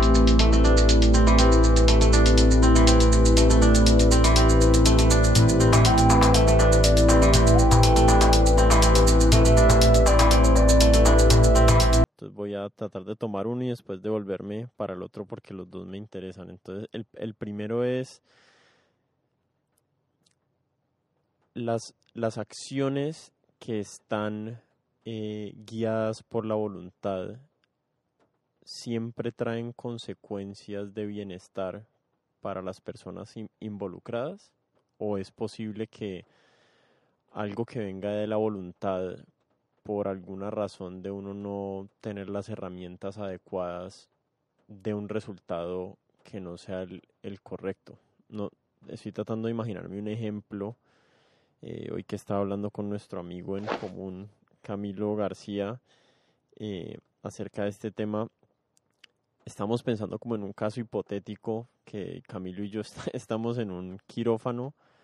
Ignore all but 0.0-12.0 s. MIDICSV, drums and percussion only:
0, 0, Header, 1, 3, 480
1, 0, Start_track
1, 0, Key_signature, 0, "minor"
1, 0, Tempo, 495868
1, 1341, Time_signature, 4, 2, 24, 8
1, 11655, End_track
2, 0, Start_track
2, 0, Title_t, "Darbuka"
2, 5185, Note_on_c, 9, 64, 75
2, 5282, Note_off_c, 9, 64, 0
2, 5543, Note_on_c, 9, 63, 83
2, 5547, Note_on_c, 9, 64, 77
2, 5640, Note_off_c, 9, 63, 0
2, 5644, Note_off_c, 9, 64, 0
2, 5904, Note_on_c, 9, 62, 93
2, 6000, Note_off_c, 9, 62, 0
2, 6014, Note_on_c, 9, 63, 86
2, 6111, Note_off_c, 9, 63, 0
2, 6380, Note_on_c, 9, 62, 66
2, 6477, Note_off_c, 9, 62, 0
2, 6859, Note_on_c, 9, 63, 66
2, 6955, Note_off_c, 9, 63, 0
2, 7100, Note_on_c, 9, 64, 87
2, 7110, Note_on_c, 9, 63, 49
2, 7197, Note_off_c, 9, 64, 0
2, 7207, Note_off_c, 9, 63, 0
2, 7466, Note_on_c, 9, 64, 94
2, 7467, Note_on_c, 9, 63, 71
2, 7563, Note_off_c, 9, 64, 0
2, 7564, Note_off_c, 9, 63, 0
2, 7824, Note_on_c, 9, 62, 87
2, 7921, Note_off_c, 9, 62, 0
2, 7948, Note_on_c, 9, 63, 78
2, 8045, Note_off_c, 9, 63, 0
2, 8304, Note_on_c, 9, 62, 75
2, 8401, Note_off_c, 9, 62, 0
2, 8423, Note_on_c, 9, 62, 96
2, 8520, Note_off_c, 9, 62, 0
2, 8671, Note_on_c, 9, 62, 70
2, 8767, Note_off_c, 9, 62, 0
2, 9019, Note_on_c, 9, 64, 88
2, 9116, Note_off_c, 9, 64, 0
2, 9380, Note_on_c, 9, 64, 91
2, 9386, Note_on_c, 9, 63, 70
2, 9477, Note_off_c, 9, 64, 0
2, 9482, Note_off_c, 9, 63, 0
2, 9739, Note_on_c, 9, 62, 93
2, 9836, Note_off_c, 9, 62, 0
2, 9864, Note_on_c, 9, 63, 88
2, 9961, Note_off_c, 9, 63, 0
2, 10217, Note_on_c, 9, 62, 72
2, 10314, Note_off_c, 9, 62, 0
2, 10699, Note_on_c, 9, 63, 70
2, 10796, Note_off_c, 9, 63, 0
2, 10942, Note_on_c, 9, 64, 87
2, 10946, Note_on_c, 9, 63, 55
2, 11038, Note_off_c, 9, 64, 0
2, 11043, Note_off_c, 9, 63, 0
2, 11309, Note_on_c, 9, 63, 70
2, 11310, Note_on_c, 9, 64, 105
2, 11406, Note_off_c, 9, 63, 0
2, 11407, Note_off_c, 9, 64, 0
2, 11655, End_track
3, 0, Start_track
3, 0, Title_t, "Drums"
3, 25, Note_on_c, 9, 42, 28
3, 29, Note_on_c, 9, 82, 51
3, 121, Note_off_c, 9, 42, 0
3, 126, Note_off_c, 9, 82, 0
3, 143, Note_on_c, 9, 82, 89
3, 240, Note_off_c, 9, 82, 0
3, 265, Note_on_c, 9, 42, 41
3, 269, Note_on_c, 9, 82, 54
3, 362, Note_off_c, 9, 42, 0
3, 366, Note_off_c, 9, 82, 0
3, 380, Note_on_c, 9, 42, 61
3, 384, Note_on_c, 9, 82, 51
3, 477, Note_off_c, 9, 42, 0
3, 481, Note_off_c, 9, 82, 0
3, 510, Note_on_c, 9, 82, 49
3, 607, Note_off_c, 9, 82, 0
3, 624, Note_on_c, 9, 82, 49
3, 721, Note_off_c, 9, 82, 0
3, 750, Note_on_c, 9, 82, 91
3, 846, Note_off_c, 9, 82, 0
3, 861, Note_on_c, 9, 42, 61
3, 865, Note_on_c, 9, 82, 86
3, 958, Note_off_c, 9, 42, 0
3, 962, Note_off_c, 9, 82, 0
3, 988, Note_on_c, 9, 42, 41
3, 992, Note_on_c, 9, 82, 48
3, 1085, Note_off_c, 9, 42, 0
3, 1089, Note_off_c, 9, 82, 0
3, 1105, Note_on_c, 9, 82, 93
3, 1202, Note_off_c, 9, 82, 0
3, 1232, Note_on_c, 9, 82, 52
3, 1329, Note_off_c, 9, 82, 0
3, 1341, Note_on_c, 9, 42, 57
3, 1346, Note_on_c, 9, 82, 86
3, 1438, Note_off_c, 9, 42, 0
3, 1442, Note_off_c, 9, 82, 0
3, 1471, Note_on_c, 9, 82, 51
3, 1568, Note_off_c, 9, 82, 0
3, 1585, Note_on_c, 9, 82, 55
3, 1682, Note_off_c, 9, 82, 0
3, 1707, Note_on_c, 9, 42, 27
3, 1711, Note_on_c, 9, 82, 88
3, 1804, Note_off_c, 9, 42, 0
3, 1808, Note_off_c, 9, 82, 0
3, 1821, Note_on_c, 9, 42, 60
3, 1825, Note_on_c, 9, 82, 54
3, 1918, Note_off_c, 9, 42, 0
3, 1922, Note_off_c, 9, 82, 0
3, 1947, Note_on_c, 9, 42, 28
3, 1951, Note_on_c, 9, 82, 55
3, 2044, Note_off_c, 9, 42, 0
3, 2048, Note_off_c, 9, 82, 0
3, 2064, Note_on_c, 9, 82, 85
3, 2161, Note_off_c, 9, 82, 0
3, 2185, Note_on_c, 9, 42, 41
3, 2189, Note_on_c, 9, 82, 52
3, 2282, Note_off_c, 9, 42, 0
3, 2286, Note_off_c, 9, 82, 0
3, 2300, Note_on_c, 9, 42, 61
3, 2304, Note_on_c, 9, 82, 52
3, 2397, Note_off_c, 9, 42, 0
3, 2401, Note_off_c, 9, 82, 0
3, 2430, Note_on_c, 9, 82, 50
3, 2527, Note_off_c, 9, 82, 0
3, 2545, Note_on_c, 9, 82, 52
3, 2642, Note_off_c, 9, 82, 0
3, 2670, Note_on_c, 9, 82, 93
3, 2767, Note_off_c, 9, 82, 0
3, 2781, Note_on_c, 9, 42, 59
3, 2785, Note_on_c, 9, 82, 90
3, 2878, Note_off_c, 9, 42, 0
3, 2882, Note_off_c, 9, 82, 0
3, 2907, Note_on_c, 9, 42, 40
3, 2911, Note_on_c, 9, 82, 52
3, 3004, Note_off_c, 9, 42, 0
3, 3008, Note_off_c, 9, 82, 0
3, 3025, Note_on_c, 9, 82, 91
3, 3122, Note_off_c, 9, 82, 0
3, 3151, Note_on_c, 9, 82, 54
3, 3248, Note_off_c, 9, 82, 0
3, 3261, Note_on_c, 9, 42, 57
3, 3265, Note_on_c, 9, 82, 88
3, 3358, Note_off_c, 9, 42, 0
3, 3362, Note_off_c, 9, 82, 0
3, 3391, Note_on_c, 9, 82, 52
3, 3488, Note_off_c, 9, 82, 0
3, 3506, Note_on_c, 9, 82, 53
3, 3603, Note_off_c, 9, 82, 0
3, 3627, Note_on_c, 9, 42, 28
3, 3631, Note_on_c, 9, 82, 90
3, 3724, Note_off_c, 9, 42, 0
3, 3728, Note_off_c, 9, 82, 0
3, 3741, Note_on_c, 9, 42, 60
3, 3745, Note_on_c, 9, 82, 50
3, 3838, Note_off_c, 9, 42, 0
3, 3842, Note_off_c, 9, 82, 0
3, 3866, Note_on_c, 9, 42, 30
3, 3870, Note_on_c, 9, 82, 51
3, 3963, Note_off_c, 9, 42, 0
3, 3967, Note_off_c, 9, 82, 0
3, 3985, Note_on_c, 9, 82, 89
3, 4081, Note_off_c, 9, 82, 0
3, 4106, Note_on_c, 9, 42, 41
3, 4110, Note_on_c, 9, 82, 52
3, 4203, Note_off_c, 9, 42, 0
3, 4207, Note_off_c, 9, 82, 0
3, 4220, Note_on_c, 9, 42, 62
3, 4224, Note_on_c, 9, 82, 52
3, 4317, Note_off_c, 9, 42, 0
3, 4321, Note_off_c, 9, 82, 0
3, 4350, Note_on_c, 9, 82, 50
3, 4447, Note_off_c, 9, 82, 0
3, 4464, Note_on_c, 9, 82, 50
3, 4561, Note_off_c, 9, 82, 0
3, 4586, Note_on_c, 9, 42, 28
3, 4591, Note_on_c, 9, 82, 89
3, 4683, Note_off_c, 9, 42, 0
3, 4687, Note_off_c, 9, 82, 0
3, 4700, Note_on_c, 9, 42, 60
3, 4704, Note_on_c, 9, 82, 89
3, 4797, Note_off_c, 9, 42, 0
3, 4801, Note_off_c, 9, 82, 0
3, 4827, Note_on_c, 9, 42, 39
3, 4831, Note_on_c, 9, 82, 50
3, 4924, Note_off_c, 9, 42, 0
3, 4928, Note_off_c, 9, 82, 0
3, 4945, Note_on_c, 9, 82, 94
3, 5042, Note_off_c, 9, 82, 0
3, 5072, Note_on_c, 9, 82, 49
3, 5169, Note_off_c, 9, 82, 0
3, 5182, Note_on_c, 9, 42, 61
3, 5186, Note_on_c, 9, 82, 88
3, 5279, Note_off_c, 9, 42, 0
3, 5283, Note_off_c, 9, 82, 0
3, 5312, Note_on_c, 9, 82, 52
3, 5409, Note_off_c, 9, 82, 0
3, 5425, Note_on_c, 9, 82, 51
3, 5522, Note_off_c, 9, 82, 0
3, 5547, Note_on_c, 9, 42, 28
3, 5551, Note_on_c, 9, 82, 86
3, 5644, Note_off_c, 9, 42, 0
3, 5648, Note_off_c, 9, 82, 0
3, 5661, Note_on_c, 9, 42, 63
3, 5665, Note_on_c, 9, 82, 51
3, 5758, Note_off_c, 9, 42, 0
3, 5762, Note_off_c, 9, 82, 0
3, 5786, Note_on_c, 9, 42, 30
3, 5791, Note_on_c, 9, 82, 50
3, 5883, Note_off_c, 9, 42, 0
3, 5887, Note_off_c, 9, 82, 0
3, 5905, Note_on_c, 9, 82, 83
3, 6002, Note_off_c, 9, 82, 0
3, 6026, Note_on_c, 9, 42, 42
3, 6031, Note_on_c, 9, 82, 50
3, 6123, Note_off_c, 9, 42, 0
3, 6127, Note_off_c, 9, 82, 0
3, 6141, Note_on_c, 9, 42, 63
3, 6145, Note_on_c, 9, 82, 49
3, 6237, Note_off_c, 9, 42, 0
3, 6242, Note_off_c, 9, 82, 0
3, 6271, Note_on_c, 9, 82, 49
3, 6368, Note_off_c, 9, 82, 0
3, 6384, Note_on_c, 9, 82, 48
3, 6481, Note_off_c, 9, 82, 0
3, 6510, Note_on_c, 9, 82, 91
3, 6607, Note_off_c, 9, 82, 0
3, 6620, Note_on_c, 9, 42, 63
3, 6624, Note_on_c, 9, 82, 89
3, 6717, Note_off_c, 9, 42, 0
3, 6721, Note_off_c, 9, 82, 0
3, 6747, Note_on_c, 9, 42, 40
3, 6751, Note_on_c, 9, 82, 47
3, 6843, Note_off_c, 9, 42, 0
3, 6848, Note_off_c, 9, 82, 0
3, 6866, Note_on_c, 9, 82, 87
3, 6963, Note_off_c, 9, 82, 0
3, 6991, Note_on_c, 9, 82, 49
3, 7088, Note_off_c, 9, 82, 0
3, 7101, Note_on_c, 9, 42, 64
3, 7106, Note_on_c, 9, 82, 83
3, 7198, Note_off_c, 9, 42, 0
3, 7202, Note_off_c, 9, 82, 0
3, 7232, Note_on_c, 9, 82, 50
3, 7329, Note_off_c, 9, 82, 0
3, 7346, Note_on_c, 9, 82, 49
3, 7443, Note_off_c, 9, 82, 0
3, 7467, Note_on_c, 9, 42, 31
3, 7471, Note_on_c, 9, 82, 82
3, 7564, Note_off_c, 9, 42, 0
3, 7568, Note_off_c, 9, 82, 0
3, 7582, Note_on_c, 9, 42, 67
3, 7586, Note_on_c, 9, 82, 49
3, 7679, Note_off_c, 9, 42, 0
3, 7683, Note_off_c, 9, 82, 0
3, 7708, Note_on_c, 9, 42, 31
3, 7712, Note_on_c, 9, 82, 50
3, 7804, Note_off_c, 9, 42, 0
3, 7809, Note_off_c, 9, 82, 0
3, 7826, Note_on_c, 9, 82, 82
3, 7923, Note_off_c, 9, 82, 0
3, 7947, Note_on_c, 9, 42, 44
3, 7951, Note_on_c, 9, 82, 50
3, 8044, Note_off_c, 9, 42, 0
3, 8048, Note_off_c, 9, 82, 0
3, 8062, Note_on_c, 9, 42, 66
3, 8067, Note_on_c, 9, 82, 46
3, 8159, Note_off_c, 9, 42, 0
3, 8164, Note_off_c, 9, 82, 0
3, 8193, Note_on_c, 9, 82, 46
3, 8289, Note_off_c, 9, 82, 0
3, 8306, Note_on_c, 9, 82, 46
3, 8403, Note_off_c, 9, 82, 0
3, 8431, Note_on_c, 9, 82, 84
3, 8528, Note_off_c, 9, 82, 0
3, 8541, Note_on_c, 9, 42, 65
3, 8545, Note_on_c, 9, 82, 84
3, 8638, Note_off_c, 9, 42, 0
3, 8642, Note_off_c, 9, 82, 0
3, 8666, Note_on_c, 9, 42, 43
3, 8671, Note_on_c, 9, 82, 47
3, 8763, Note_off_c, 9, 42, 0
3, 8767, Note_off_c, 9, 82, 0
3, 8785, Note_on_c, 9, 82, 88
3, 8881, Note_off_c, 9, 82, 0
3, 8910, Note_on_c, 9, 82, 50
3, 9007, Note_off_c, 9, 82, 0
3, 9021, Note_on_c, 9, 42, 65
3, 9025, Note_on_c, 9, 82, 79
3, 9118, Note_off_c, 9, 42, 0
3, 9122, Note_off_c, 9, 82, 0
3, 9151, Note_on_c, 9, 82, 49
3, 9248, Note_off_c, 9, 82, 0
3, 9265, Note_on_c, 9, 82, 50
3, 9362, Note_off_c, 9, 82, 0
3, 9386, Note_on_c, 9, 42, 30
3, 9390, Note_on_c, 9, 82, 82
3, 9483, Note_off_c, 9, 42, 0
3, 9487, Note_off_c, 9, 82, 0
3, 9501, Note_on_c, 9, 42, 66
3, 9505, Note_on_c, 9, 82, 49
3, 9598, Note_off_c, 9, 42, 0
3, 9602, Note_off_c, 9, 82, 0
3, 9626, Note_on_c, 9, 42, 31
3, 9630, Note_on_c, 9, 82, 49
3, 9723, Note_off_c, 9, 42, 0
3, 9727, Note_off_c, 9, 82, 0
3, 9744, Note_on_c, 9, 82, 83
3, 9841, Note_off_c, 9, 82, 0
3, 9865, Note_on_c, 9, 42, 44
3, 9870, Note_on_c, 9, 82, 49
3, 9962, Note_off_c, 9, 42, 0
3, 9966, Note_off_c, 9, 82, 0
3, 9980, Note_on_c, 9, 42, 65
3, 9984, Note_on_c, 9, 82, 47
3, 10077, Note_off_c, 9, 42, 0
3, 10081, Note_off_c, 9, 82, 0
3, 10109, Note_on_c, 9, 82, 46
3, 10206, Note_off_c, 9, 82, 0
3, 10223, Note_on_c, 9, 82, 47
3, 10320, Note_off_c, 9, 82, 0
3, 10349, Note_on_c, 9, 82, 85
3, 10446, Note_off_c, 9, 82, 0
3, 10459, Note_on_c, 9, 42, 67
3, 10463, Note_on_c, 9, 82, 86
3, 10556, Note_off_c, 9, 42, 0
3, 10560, Note_off_c, 9, 82, 0
3, 10586, Note_on_c, 9, 42, 45
3, 10590, Note_on_c, 9, 82, 46
3, 10683, Note_off_c, 9, 42, 0
3, 10687, Note_off_c, 9, 82, 0
3, 10704, Note_on_c, 9, 82, 84
3, 10801, Note_off_c, 9, 82, 0
3, 10831, Note_on_c, 9, 82, 50
3, 10927, Note_off_c, 9, 82, 0
3, 10941, Note_on_c, 9, 42, 62
3, 10945, Note_on_c, 9, 82, 83
3, 11037, Note_off_c, 9, 42, 0
3, 11042, Note_off_c, 9, 82, 0
3, 11070, Note_on_c, 9, 82, 49
3, 11167, Note_off_c, 9, 82, 0
3, 11186, Note_on_c, 9, 82, 51
3, 11283, Note_off_c, 9, 82, 0
3, 11307, Note_on_c, 9, 42, 30
3, 11312, Note_on_c, 9, 82, 80
3, 11404, Note_off_c, 9, 42, 0
3, 11408, Note_off_c, 9, 82, 0
3, 11421, Note_on_c, 9, 42, 65
3, 11425, Note_on_c, 9, 82, 49
3, 11518, Note_off_c, 9, 42, 0
3, 11522, Note_off_c, 9, 82, 0
3, 11547, Note_on_c, 9, 42, 31
3, 11552, Note_on_c, 9, 82, 50
3, 11644, Note_off_c, 9, 42, 0
3, 11649, Note_off_c, 9, 82, 0
3, 11655, End_track
0, 0, End_of_file